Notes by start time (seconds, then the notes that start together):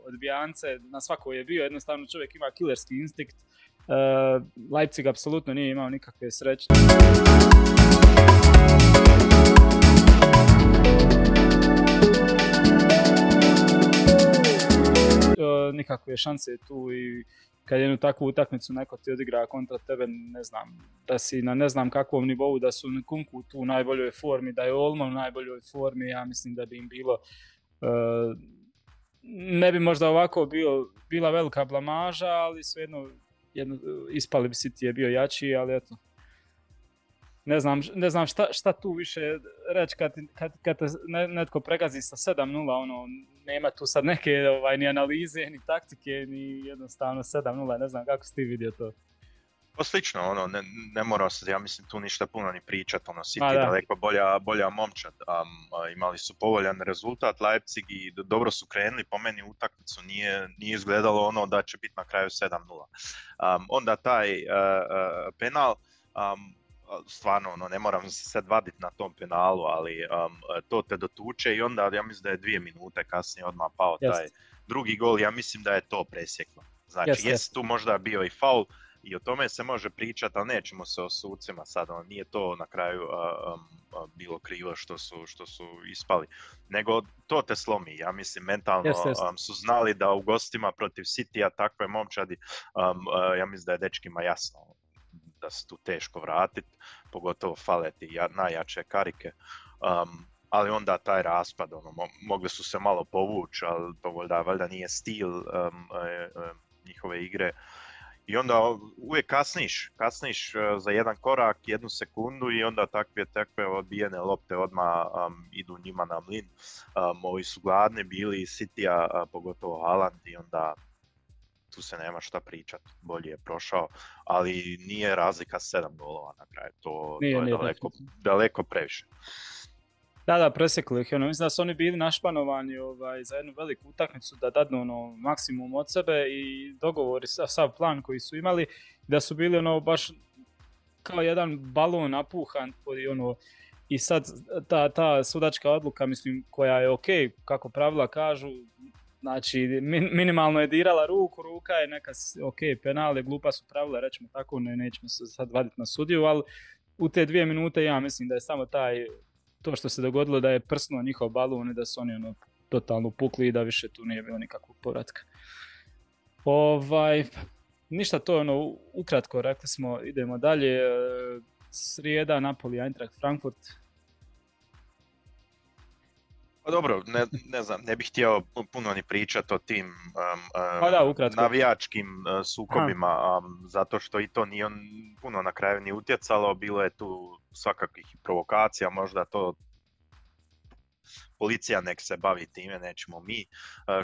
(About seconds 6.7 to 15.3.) Already playing: F#3 A3 C#4 E4 G#4 E5 F#5 C#6
6.75 A1, open hi-hat
6.89 F#3 A3 C#4 E4 F#4 G#4 C#5, muted slap bass stroke, closed hi-hat, shaker
7.00 F#2, kick, snare, closed hi-hat, high bongo, shaker
7.14 closed hi-hat, high conga, shaker
7.25 D2 F#3 A3 C#4 E4 G#4, muted clean electric guitar stroke, open hi-hat
7.40 muted clean electric guitar stroke, closed hi-hat, high bongo, shaker
7.51 kick, closed hi-hat, high woodblock, shaker
7.66 closed hi-hat, shaker
7.77 A1, open hi-hat
7.91 muted clean electric guitar stroke, closed hi-hat, high bongo, high conga, low conga, shaker
8.02 muted clean electric guitar stroke, kick, snare, closed hi-hat, shaker
8.17 F#2 E4 F#4 G#4 C#5, closed hi-hat, shaker
8.28 open hi-hat, high bongo, high woodblock
8.43 D2, closed hi-hat, shaker
8.54 D2 F#3 A3 C#4 E4 F#4 G#4 C#5, kick, closed hi-hat, high conga, shaker
8.68 closed hi-hat, shaker
8.80 A1, open hi-hat, high bongo
8.94 F#3 A3 C#4 E4 F#4 G#4 C#5, muted slap bass stroke, closed hi-hat, shaker
9.05 F#2, kick, snare, closed hi-hat, shaker
9.20 closed hi-hat, high bongo, high conga, shaker
9.30 D2 F#3 A3 C#4 E4 G#4, muted clean electric guitar stroke, open hi-hat, low conga
9.45 muted clean electric guitar stroke, closed hi-hat, shaker
9.56 kick, closed hi-hat, high woodblock, shaker
9.71 closed hi-hat, high bongo, shaker
9.82 D2, open hi-hat
9.97 muted clean electric guitar stroke, closed hi-hat, high conga, low conga, shaker
10.07 muted clean electric guitar stroke, kick, snare, closed hi-hat, high bongo, shaker
10.22 E4 F#4 G#4 C#5, closed hi-hat, high tom, shaker
10.33 muted slap bass stroke, open hi-hat, mid tom, high woodblock
10.48 A1, closed hi-hat, mid tom, shaker
10.59 E3 F#3 B3 D4 E4 A4 F#5 A5, impact, high conga, shaker
10.74 high bongo, shaker
10.84 B4, open hi-hat
10.99 F#3 B3 D4 E4 A4, shaker
11.10 high bongo, shaker
11.25 high conga, shaker
11.36 F#3 B3 D4 E4 A4, open hi-hat
11.51 shaker
11.62 high bongo, shaker
11.77 shaker
11.87 open hi-hat
12.02 G#4, high bongo, high conga, low conga, shaker
12.13 B4, shaker
12.27 B4, shaker
12.39 open hi-hat
12.53 high bongo, shaker
12.64 F#3 B3 D4 E4 A4, high conga, shaker
12.79 shaker
12.89 E5, open hi-hat, high bongo
13.04 F#3 B3 D4 E4 A4, shaker
13.16 shaker
13.29 high conga, shaker
13.40 F#3 B3 D4 E4 A4, open hi-hat, high bongo
13.56 shaker
13.68 shaker
13.81 high bongo, shaker
13.93 open hi-hat
14.06 C#5, high conga, low conga, shaker
14.19 shaker
14.33 high bongo, shaker
14.44 D3 C#4 F#4 G#4 E5, open hi-hat
14.59 shaker
14.70 D2 F#3 A3 C#4 E4 G#4, high bongo, high conga, shaker
14.85 shaker
14.95 B4, open hi-hat
15.09 D2 F#3 A3 C#4 E4 G#4, shaker
15.21 high bongo, shaker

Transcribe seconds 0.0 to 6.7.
odbijance, na svako je bio, jednostavno čovjek ima killerski instinkt. Uh, Leipzig apsolutno nije imao nikakve, sreć,